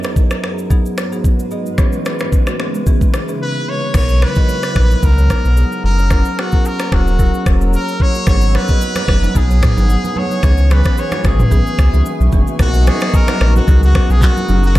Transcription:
Already playing: G#2 G#3 F#4 B4
0.03 F#3 B3 D#4 G#4 B4, finger snap, cross-stick, shaker
0.16 kick, shaker
0.31 finger snap, cross-stick, shaker
0.43 F#3 B3 D#4 G#4, finger snap, cross-stick
0.58 shaker
0.70 F#3 B3 D#4 G#4, kick, shaker
0.86 shaker
0.98 E4 C#5, finger snap, cross-stick, shaker
1.12 F#3 B3 D#4 G#4, shaker
1.24 kick, shaker
1.39 D#4 B4, shaker
1.51 F#3 B3 D#4 F#4 G#4 D#5, shaker
1.66 shaker
1.78 C#3 E3 B3 C#4 E4 G#4 C#5, finger snap, kick, cross-stick, shaker
1.92 shaker
2.05 D#4 B4, finger snap, cross-stick, shaker
2.19 E3 B3 C#4 G#4, finger snap, cross-stick, shaker
2.32 kick, shaker
2.47 A#3 F#4, finger snap, cross-stick, shaker
2.59 E3 B3 C#4 G#4, finger snap, cross-stick
2.75 B3 G#4, shaker
2.86 E3 B3 C#4 E4 G#4 B4, kick, shaker
3.01 kick, shaker
3.14 B3 G#4, finger snap, cross-stick, shaker
3.28 E3 B3 C#4 D#4 G#4 B4, shaker
3.42 B4
3.69 C#5
3.94 B1 F#3 B3 D#4 A#4 C#5 F#5 A#5 D#6, finger snap, kick, cross-stick, crash, shaker
4.09 shaker
4.22 E4 B4 C#5, finger snap, cross-stick
4.35 F#3 B3 D#4 F#4 A#4 D#5, kick, shaker
4.49 F#4 C#5, shaker
4.63 finger snap, cross-stick, shaker
4.75 A#1 F#3 B3 D#4 A#4 B4, finger snap, kick, cross-stick
4.91 shaker
5.03 C#2 F#3 B3 D#4 A#4, kick, shaker
5.18 E4 C#5, shaker
5.30 D#4 B4, finger snap, kick, cross-stick, shaker
5.45 B1 F#3 B3 D#4 A#4, shaker
5.57 B3 G#4, shaker
5.72 shaker
5.84 F#1 F#3 C#4 E4 A#4 C#5 F#5 E6
5.99 E4 C#5, shaker
6.10 F#3 C#4 E4 A#4, finger snap, kick, cross-stick, shaker
6.25 C#4 A#4, shaker
6.38 B3 F#4 G#4, finger snap, cross-stick
6.52 F#3 C#4 E4 A#4, kick, shaker
6.65 A#4, shaker
6.79 A#3 F#4, finger snap, cross-stick, shaker
6.92 D#1 F#3 C#4 E4 F#4 A#4, finger snap, kick, cross-stick
7.07 C#4 A#4, shaker
7.19 F#3 C#4 E4 G#4 A#4, kick, shaker
7.34 shaker
7.46 E1 A#3 F#4, finger snap, kick, cross-stick, shaker
7.61 F#3 A#3 C#4 E4 F#4 A#4, shaker
7.73 C#4 G#4 A#4, shaker
7.88 shaker
8.00 F#3 C#4 E4 A#4 C#5, kick
8.15 A#3 F#4, shaker
8.27 G#1 F#3 B3 D#4 G#4 B4 C#5 G#5 D#6, finger snap, kick, cross-stick, low conga, shaker
8.41 shaker
8.54 E4 B4 C#5, finger snap, cross-stick, high conga
8.68 F#3 B3 D#4 F#4 G#4 D#5, kick, shaker
8.81 F#4, shaker
8.95 finger snap, cross-stick, high conga, shaker
9.08 F#1 F#3 B3 D#4 G#4 B4, finger snap, kick, cross-stick, low conga
9.23 high conga, shaker
9.35 B1 F#3 B3 D#4 G#4, kick, shaker
9.50 E4 C#5, shaker
9.62 D#4 B4, finger snap, kick, cross-stick, mid tom, shaker
9.77 G#1 F#3 B3 D#4 G#4, high conga, shaker
9.90 B3 G#4, shaker
10.04 high conga, shaker
10.16 F#3 B3 D#4 G#4 B4 C#5, high conga, low conga
10.31 E4 C#5, shaker
10.43 C#2 E3 B3 C#4 G#4 E5 G#5 C#6, finger snap, kick, cross-stick, low conga, shaker
10.58 D#4 B4, shaker
10.70 B3 G#4 B4, finger snap, cross-stick, high conga, shaker
10.84 E3 B3 C#4 G#4, finger snap, kick, cross-stick, shaker
10.98 C#5, shaker
11.12 A#3 F#4, finger snap, cross-stick, high conga, shaker
11.24 G#1 E3 B3 C#4 G#4, finger snap, kick, cross-stick, low conga, shaker
11.39 D#4 B4, mid tom, high conga, shaker
11.51 B1 E3 B3 C#4 G#4, kick, shaker
11.67 shaker
11.79 C#2 F#4, finger snap, kick, cross-stick, shaker
11.93 C#2 E3 A#3 B3 C#4 F#4 G#4, high conga, shaker
12.06 B3 G#4, shaker
12.20 B1, high conga, shaker
12.32 F#1 E3 B3 C#4 D#4 G#4 B4, kick, high conga, low conga, shaker
12.47 A#3 F#4, shaker
12.59 B1 F#3 B3 D#4 F#4 A#4 F#5 A#5 D#6, finger snap, kick, cross-stick, low conga, shaker
12.74 D#4 B4, shaker
12.87 C#4 G#4 A#4, finger snap, cross-stick, high conga, shaker
13.00 F#3 B3 D#4 A#4, finger snap, cross-stick, shaker
13.14 A#4, kick, shaker
13.28 D#4 B4, finger snap, cross-stick, high conga, shaker
13.40 A#1 F#3 B3 D#4 A#4, finger snap, cross-stick, low conga
13.56 C#4 F#4 A#4, high conga, shaker
13.67 C#2 F#3 B3 D#4 G#4 A#4, kick, shaker
13.83 F#4, shaker
13.95 C#4 A#4, finger snap, kick, cross-stick
14.09 B1 F#3 B3 D#4 G#4 A#4, high conga, shaker
14.22 A#3 F#4, kick, clap, shaker
14.37 high conga, shaker
14.48 F#1 F#3 C#4 E4 F#4 G#4 A#4 C#5 F#5 E6, high conga, low conga, shaker
14.64 F#4, shaker

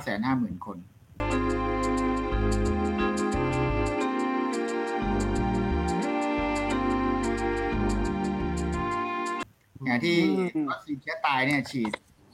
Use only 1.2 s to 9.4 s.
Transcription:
Already playing: G#1 C4 D4 F4 C5
1.30 C4 D#4 F4 G#4 G5, maracas
1.50 maracas
1.83 maracas
1.97 maracas
2.17 maracas
2.31 G#1 G#3 C4 D#4 F4 G#4
2.52 maracas
2.65 D#2, maracas
2.85 maracas
2.98 D#2 C4 D#4 F4 G#4
3.17 maracas
3.32 F1 D4, maracas
3.51 C2 C4 D#4 F4 G#4, maracas
3.68 G#1
3.86 maracas
3.99 A#3 C4 D4 F4 G4 A#4, maracas
4.19 maracas
4.53 A#3, maracas
4.68 maracas
4.87 maracas
5.00 G1 G#3 A#3 D4 F4 G4
5.20 maracas
5.36 A#1 G3, maracas
5.54 maracas
5.70 D2 F3
5.88 maracas
6.02 D4, maracas
6.22 maracas
6.37 G1
6.56 maracas
6.69 A#3 C4 D4 F4 G4, maracas
6.90 maracas
7.23 A#3, maracas
7.38 maracas
7.57 maracas
7.70 G1 G#3 A#3 D4 F4 G4
7.90 maracas
8.05 D2 G3, maracas
8.24 maracas
8.40 D2 F3
8.57 maracas
8.73 G1 F4, maracas
8.92 maracas
9.26 maracas
9.39 C4 D#4 C5 G#5

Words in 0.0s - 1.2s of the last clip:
950,000คน